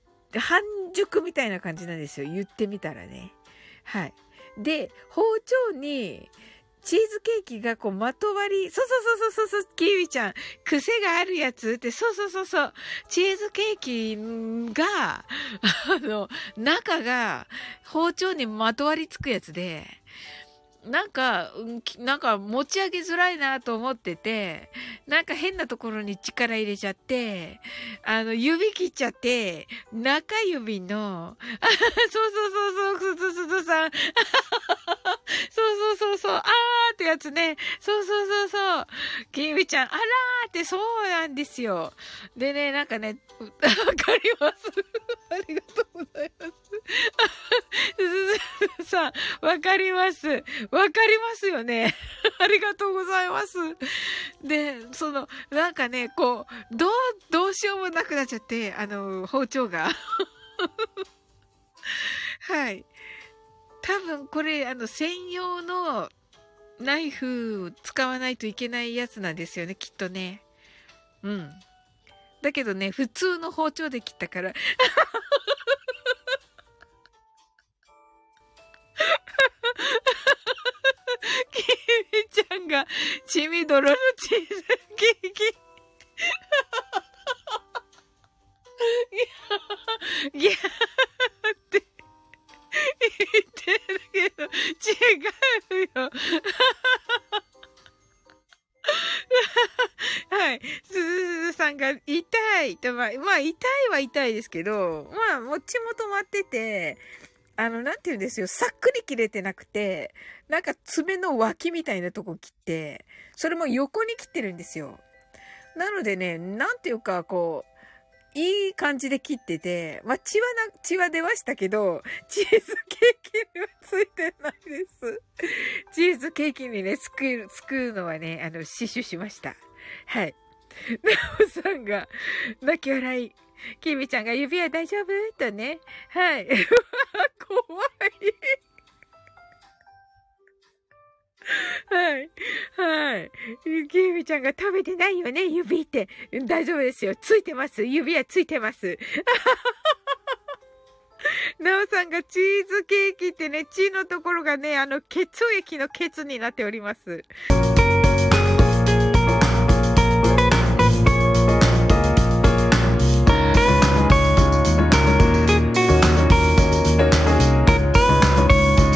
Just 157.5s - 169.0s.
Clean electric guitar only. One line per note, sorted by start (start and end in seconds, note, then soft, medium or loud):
157.50 157.74 A#4 medium
157.79 158.34 A#4 medium
158.33 158.71 G#4 medium
158.88 159.16 G#4 medium
159.15 159.66 A#4 medium
159.98 160.38 A#4 medium
160.38 160.51 B4 medium
160.52 160.59 A#4 medium
160.79 160.87 B4 medium
161.06 162.68 C#5 medium
163.29 163.57 A#4 loud
163.57 164.11 B4 loud
164.12 164.89 C#5 loud
164.93 165.44 A#4 medium
165.49 165.56 G#4 medium
165.76 166.32 F#4 medium
166.32 167.37 A#4 medium
167.68 167.76 A#4 loud
167.95 168.46 B4 loud
168.49 168.96 C#5 loud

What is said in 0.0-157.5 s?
半熟みたいな感じなんですよ。言ってみたらね。はい。で、包丁に、チーズケーキがこうまとわり、そうそうそうそうそう、キーウィちゃん、癖があるやつって、そうそうそうそう、チーズケーキが、あの、中が包丁にまとわりつくやつで、なんか、なんか持ち上げづらいなと思ってて、なんか変なところに力入れちゃって、あの、指切っちゃって、中指の、あそうそうそうそう、そうそうそうさん、そうそうそうそう、あーってやつね、そうそうそうそう、きみちゃん、あらーってそうなんですよ。でね、なんかね、わかります？ありがとうございます。さん、わかります。わかりますよね。ありがとうございます。で、その、なんかね、こう、どう、どうしようもなくなっちゃって、あの、包丁が。はい。多分これ、あの、専用のナイフを使わないといけないやつなんですよね、きっとね。うん。だけどね、普通の包丁で切ったから。キミちゃんが、ちみどろのチーズケーキ。ギャーって言ってるけど、違うよ。はい。すずすずさんが痛いと、まあ、まあ、痛いは痛いですけど、まあ、もちも止まってて、あの、なんて言うんですよ。さっくり切れてなくて、なんか爪の脇みたいなとこ切って、それも横に切ってるんですよ。なのでね、なんていうか、こう、いい感じで切ってて、まあ、血はな、血は出ましたけど、チーズケーキにはついてないです。チーズケーキにね、すくう、すくうのはね、あの、死守しました。はい。なおさんが、泣き笑い。きみちゃんが指輪大丈夫？とね。はい。怖い。はい。はい。きみちゃんが食べてないよね、指って。大丈夫ですよ。ついてます。指輪ついてます。なおさんがチーズケーキってね、血のところがね、あの、血液のケツになっております。